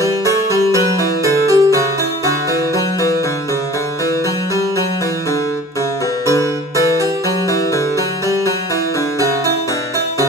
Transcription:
0.00 0.24 G3 medium
0.25 0.49 A3 loud
0.25 0.56 C#5 medium
0.50 0.74 G3 medium
0.74 0.98 F#3 loud
0.74 1.05 B4 medium
0.99 1.23 E3 medium
1.24 1.54 D3 medium
1.24 1.48 A4 medium
1.48 1.72 G4 medium
1.73 2.04 C#3 medium
1.73 1.97 F#4 medium
1.98 2.22 E4 medium
2.23 2.47 D3 medium
2.23 5.71 F#4 medium
2.48 2.72 E3 medium
2.74 2.98 F#3 medium
2.99 3.23 E3 medium
3.24 3.48 D3 medium
3.48 3.73 C#3 medium
3.74 3.98 D3 medium
3.99 4.23 E3 medium
4.24 4.48 F#3 medium
4.50 4.74 G3 medium
4.76 4.99 F#3 medium
5.01 5.25 E3 medium
5.26 5.57 D3 medium
5.76 6.00 C#3 medium
6.01 6.24 B2 medium
6.26 6.56 D3 loud
6.26 6.57 B4 medium
6.75 7.05 E3 loud
6.75 6.98 A4 medium
7.00 9.15 G4 medium
7.24 7.47 F#3 medium
7.48 7.72 E3 medium
7.72 7.96 D3 medium
7.97 8.21 F#3 medium
8.22 8.45 G3 medium
8.46 8.69 F#3 medium
8.70 8.93 E3 medium
8.94 9.18 D3 medium
9.19 9.49 C#3 medium
9.19 9.43 F#4 medium
9.44 9.68 E4 medium
9.68 9.98 B2 medium
9.68 9.92 D4 medium
9.94 10.17 E4 medium
10.18 10.28 C#3 loud
10.18 10.28 F#4 medium

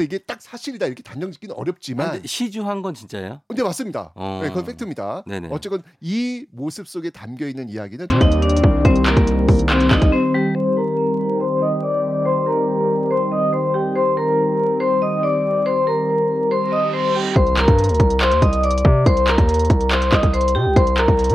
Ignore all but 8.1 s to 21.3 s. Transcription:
8.10 8.20 C3 loud
8.10 10.52 D#3 medium
8.10 10.51 G3 medium
8.10 10.52 C4 medium
8.10 10.51 G4 medium
8.10 closed hi-hat medium
8.21 8.62 D#2 loud
8.21 8.39 D#4 medium
8.21 8.40 D#5 medium
8.21 kick medium
8.21 closed hi-hat medium
8.32 closed hi-hat medium
8.42 8.82 D4 medium
8.42 8.83 D5 medium
8.42 closed hi-hat soft
8.49 closed hi-hat medium
8.56 closed hi-hat medium
8.63 8.84 C2 loud
8.63 kick loud
8.85 9.15 C2 loud
8.85 9.03 C4 medium
8.85 9.03 C5 medium
8.85 kick loud
8.85 closed hi-hat medium
8.95 closed hi-hat soft
9.06 9.66 A#3 medium
9.06 9.67 A#4 medium
9.06 clap medium
9.06 closed hi-hat medium
9.17 9.47 C2 loud
9.17 kick loud
9.17 closed hi-hat medium
9.27 closed hi-hat medium
9.49 9.89 C2 loud
9.49 kick loud
9.49 open hi-hat medium
9.59 closed hi-hat medium
9.70 9.88 C4 medium
9.70 9.89 C5 medium
9.70 clap loud
9.70 closed hi-hat medium
9.81 closed hi-hat medium
9.91 10.12 C2 loud
9.91 10.09 D#4 medium
9.91 10.10 D#5 medium
9.91 kick medium
9.91 clap medium
9.91 closed hi-hat medium
10.02 kick loud
10.02 closed hi-hat medium
10.12 10.30 C4 medium
10.12 10.31 C5 medium
10.34 10.52 G3 medium
10.34 10.52 G4 medium
10.55 17.32 D#3 medium
10.55 17.32 G3 medium
10.55 13.92 C4 medium
10.55 17.32 G4 medium
10.55 10.73 C5 medium
10.55 10.73 C6 medium
10.76 11.36 A#4 medium
10.76 11.37 A#5 medium
11.40 11.58 C5 medium
11.40 11.59 C6 medium
11.61 11.79 D#5 medium
11.61 11.80 D#6 medium
11.83 12.23 D5 medium
11.83 12.23 D6 medium
12.25 12.43 C5 loud
12.25 12.44 C6 medium
12.46 13.06 A#4 medium
12.46 13.07 A#5 soft
13.11 13.29 C5 medium
13.11 13.29 C6 medium
13.32 13.50 D#5 medium
13.32 13.50 D#6 medium
13.53 13.71 C5 medium
13.53 13.71 C6 medium
13.74 13.92 G4 medium
13.74 13.93 G5 medium
13.95 17.32 C4 medium
13.95 14.13 C5 medium
13.95 14.14 C6 medium
14.17 14.77 A#4 medium
14.17 14.77 A#5 medium
14.80 14.98 C5 medium
14.80 14.99 C6 medium
15.02 15.20 D#5 medium
15.02 15.20 D#6 medium
15.23 15.63 D5 medium
15.23 15.63 D6 medium
15.66 15.84 C5 medium
15.66 15.84 C6 medium
15.87 16.47 A#4 medium
15.87 16.47 A#5 soft
16.51 16.69 C5 medium
16.51 16.69 C6 medium
16.51 reverse cymbal medium
16.72 16.90 D#5 medium
16.72 16.90 D#6 medium
16.93 17.11 C5 medium
16.93 17.12 C6 medium
17.15 17.33 G4 medium
17.15 17.33 G5 medium
17.36 17.67 C2 loud
17.36 17.54 C5 medium
17.36 17.54 C6 medium
17.36 kick loud
17.36 closed hi-hat medium
17.36 impact medium
17.47 closed hi-hat soft
17.57 18.17 A#4 medium
17.57 18.18 A#5 medium
17.57 clap medium
17.57 closed hi-hat medium
17.68 17.91 G2 loud
17.68 kick medium
17.68 closed hi-hat medium
17.78 closed hi-hat medium
17.84 closed hi-hat medium
17.89 17.99 D2 loud
17.89 closed hi-hat medium
17.94 closed hi-hat soft
18.00 18.33 C2 loud
18.00 kick medium
18.00 closed hi-hat medium
18.10 closed hi-hat medium
18.21 18.39 C5 medium
18.21 18.40 C6 medium
18.21 clap loud
18.21 closed hi-hat medium
18.32 18.42 D#2 loud
18.32 closed hi-hat medium
18.42 18.83 C2 loud
18.42 18.60 D#5 medium
18.42 18.61 D#6 medium
18.42 kick medium
18.42 closed hi-hat medium
18.53 closed hi-hat medium
18.64 19.04 D5 medium
18.64 19.04 D6 medium
18.64 closed hi-hat soft
18.71 closed hi-hat medium
18.78 closed hi-hat medium
18.85 19.05 C3 loud
18.85 kick loud
19.06 19.37 C2 loud
19.06 19.24 C5 loud
19.06 19.25 C6 medium
19.06 kick loud
19.06 closed hi-hat medium
19.17 closed hi-hat soft
19.27 19.87 A#4 medium
19.27 19.88 A#5 medium
19.27 clap medium
19.27 closed hi-hat medium
19.38 19.69 D#2 loud
19.38 kick medium
19.38 closed hi-hat medium
19.49 closed hi-hat medium
19.54 closed hi-hat medium
19.59 closed hi-hat medium
19.65 closed hi-hat soft
19.70 20.11 C2 loud
19.70 kick loud
19.70 closed hi-hat medium
19.81 closed hi-hat medium
19.91 20.09 C5 medium
19.91 20.10 C6 medium
19.91 clap loud
19.91 closed hi-hat medium
20.02 closed hi-hat medium
20.12 20.56 C2 loud
20.12 20.30 D#5 medium
20.12 20.31 D#6 medium
20.12 kick medium
20.12 clap medium
20.12 closed hi-hat medium
20.23 kick loud
20.23 closed hi-hat medium
20.33 20.52 C5 medium
20.33 20.52 C6 medium
20.33 closed hi-hat soft
20.41 closed hi-hat medium
20.48 closed hi-hat medium
20.55 20.67 C3 loud
20.55 20.73 G4 medium
20.55 20.73 G5 medium
20.66 20.76 C2 loud
20.76 21.07 C2 loud
20.76 20.94 C5 medium
20.76 20.95 C6 medium
20.76 kick loud
20.76 closed hi-hat medium
20.87 closed hi-hat soft
20.98 21.34 A#4 medium
20.98 21.34 A#5 medium
20.98 clap medium
20.98 closed hi-hat medium
21.08 21.31 C2 loud
21.08 kick medium
21.08 closed hi-hat soft
21.19 closed hi-hat medium
21.24 closed hi-hat medium
21.29 21.34 D#3 loud
21.29 closed hi-hat medium

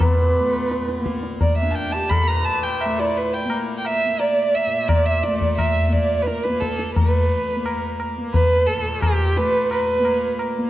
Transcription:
0.00 2.23 A#2 soft
0.00 0.40 A3 medium
0.00 1.00 A#3 medium
0.00 0.18 B3 medium
0.00 1.06 B4 medium
0.00 tabla tin medium
0.00 tabla ge medium
0.19 1.20 B3 medium
0.40 2.85 A3 medium
0.71 tabla te medium
0.89 tabla te medium
1.00 1.62 A#3 medium
1.06 tabla ke medium
1.23 tabla te medium
1.41 1.57 D5 medium
1.41 tabla tin medium
1.41 tabla ge medium
1.58 1.96 D4 medium
1.58 1.72 E5 medium
1.62 3.45 A#3 medium
1.71 1.76 A5 medium
1.75 1.93 G5 medium
1.92 2.13 G4 medium
1.92 2.11 A5 medium
2.10 2.31 A4 medium
2.10 2.29 B5 medium
2.10 tabla na medium
2.10 tabla ge medium
2.23 4.66 A#2 soft
2.28 3.01 B4 medium
2.28 2.46 A#5 medium
2.45 2.64 A5 medium
2.63 2.82 G5 medium
2.81 3.01 E5 medium
2.81 tabla na medium
2.85 5.27 A3 medium
2.99 3.68 E4 medium
2.99 3.18 D5 medium
3.17 3.35 B4 medium
3.34 3.51 G5 medium
3.45 4.06 A#3 medium
3.50 tabla na medium
3.77 3.87 G5 medium
3.85 4.22 E5 medium
3.85 tabla na medium
4.06 5.88 A#3 soft
4.20 4.56 D5 medium
4.20 tabla tin medium
4.54 4.89 E5 medium
4.66 8.76 A#2 medium
4.88 5.07 D5 medium
4.88 tabla na medium
4.88 tabla ge medium
5.06 5.25 E5 medium
5.23 5.57 D5 medium
5.23 tabla te medium
5.27 6.96 A3 medium
5.41 tabla ge soft
5.58 5.85 E5 medium
5.58 tabla na medium
5.58 tabla ge medium
5.85 6.49 A#3 medium
5.85 5.94 E5 medium
5.93 6.24 D5 medium
5.93 tabla ge soft
6.22 6.28 B4 medium
6.26 6.45 A#4 medium
6.26 tabla te medium
6.44 6.62 B4 medium
6.44 tabla te medium
6.49 7.56 A#3 medium
6.60 6.94 A4 medium
6.60 tabla ke medium
6.79 tabla te medium
6.95 9.38 A3 medium
6.95 7.95 B4 medium
6.95 tabla tin medium
6.95 tabla ge medium
7.56 8.18 A#3 soft
7.66 tabla na medium
8.00 tabla na medium
8.18 9.99 A#3 medium
8.33 8.68 B4 medium
8.33 tabla tin medium
8.33 tabla ge medium
8.67 9.02 A4 medium
8.77 10.70 A#2 medium
9.02 9.39 G4 medium
9.02 tabla na medium
9.02 tabla ge medium
9.37 10.70 A3 medium
9.37 9.71 B4 loud
9.37 tabla te medium
9.71 10.36 B4 medium
9.71 tabla na medium
9.99 10.58 A#3 medium
10.05 tabla na medium
10.39 tabla na medium
10.58 10.70 A#3 medium

